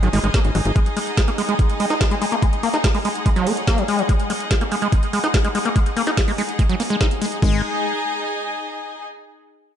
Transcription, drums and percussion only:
0.03 closed hi-hat
0.13 open hi-hat
0.24 closed hi-hat
0.34 kick, snare, closed hi-hat
0.45 closed hi-hat
0.55 open hi-hat
0.65 closed hi-hat
0.76 kick, closed hi-hat
0.86 closed hi-hat
0.97 open hi-hat
1.07 closed hi-hat
1.17 kick, snare, closed hi-hat
1.28 closed hi-hat
1.38 open hi-hat
1.49 closed hi-hat
1.59 kick, closed hi-hat
1.70 closed hi-hat
1.80 open hi-hat
1.90 snare, closed hi-hat
2.01 kick, snare, closed hi-hat
2.11 closed hi-hat
2.22 open hi-hat
2.32 closed hi-hat
2.42 kick, closed hi-hat
2.53 closed hi-hat
2.63 open hi-hat
2.74 snare, closed hi-hat
2.84 kick, snare, closed hi-hat
2.95 open hi-hat
3.05 open hi-hat
3.15 closed hi-hat
3.26 kick, closed hi-hat
3.36 closed hi-hat
3.47 open hi-hat
3.57 closed hi-hat
3.67 kick, snare, closed hi-hat
3.78 closed hi-hat
3.88 open hi-hat
3.99 closed hi-hat
4.09 kick, closed hi-hat
4.20 closed hi-hat
4.30 open hi-hat
4.40 closed hi-hat
4.51 kick, snare, closed hi-hat
4.61 closed hi-hat
4.72 open hi-hat
4.82 closed hi-hat
4.92 kick, closed hi-hat
5.03 closed hi-hat
5.13 open hi-hat
5.24 snare, closed hi-hat
5.34 kick, snare, closed hi-hat
5.45 closed hi-hat
5.55 open hi-hat
5.65 closed hi-hat
5.76 kick, closed hi-hat
5.86 closed hi-hat
5.97 open hi-hat
6.07 snare, closed hi-hat
6.17 kick, snare, closed hi-hat
6.28 open hi-hat
6.38 open hi-hat
6.49 closed hi-hat
6.59 kick, closed hi-hat
6.69 closed hi-hat
6.80 open hi-hat
6.90 closed hi-hat
7.01 kick, snare, closed hi-hat
7.11 closed hi-hat
7.22 open hi-hat
7.32 closed hi-hat
7.42 kick, crash

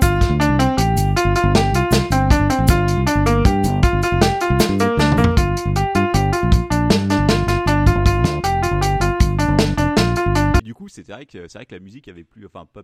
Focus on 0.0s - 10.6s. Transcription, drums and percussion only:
0.02 kick, closed hi-hat, shaker
0.21 kick, snare, closed hi-hat
0.41 closed hi-hat
0.60 closed hi-hat
0.78 closed hi-hat
0.97 closed hi-hat, shaker
1.17 closed hi-hat
1.35 closed hi-hat
1.55 snare, closed hi-hat
1.74 closed hi-hat
1.91 snare, closed hi-hat, shaker
2.11 closed hi-hat, shaker
2.30 kick, closed hi-hat
2.50 closed hi-hat
2.68 kick, closed hi-hat, shaker
2.88 closed hi-hat
3.07 closed hi-hat
3.26 closed hi-hat, shaker
3.45 kick, closed hi-hat, shaker
3.64 closed hi-hat, shaker
3.83 kick, closed hi-hat, shaker
4.02 closed hi-hat, shaker
4.21 snare, closed hi-hat
4.40 closed hi-hat
4.60 snare, closed hi-hat, shaker
4.79 closed hi-hat, shaker
4.99 snare, shaker
5.12 mid tom
5.18 shaker
5.24 floor tom
5.37 kick, closed hi-hat
5.57 closed hi-hat
5.76 closed hi-hat
5.95 closed hi-hat
6.14 closed hi-hat
6.33 closed hi-hat
6.52 kick, closed hi-hat
6.71 closed hi-hat
6.90 snare, closed hi-hat
7.10 snare, closed hi-hat
7.29 snare, closed hi-hat
7.48 snare, closed hi-hat
7.67 closed hi-hat
7.86 kick, closed hi-hat
8.06 kick, closed hi-hat
8.25 snare, closed hi-hat
8.44 closed hi-hat
8.63 closed hi-hat
8.82 closed hi-hat
9.01 closed hi-hat
9.20 kick, closed hi-hat
9.39 closed hi-hat
9.59 snare, closed hi-hat
9.78 closed hi-hat
9.97 snare, closed hi-hat
10.16 closed hi-hat
10.35 closed hi-hat
10.54 kick, closed hi-hat

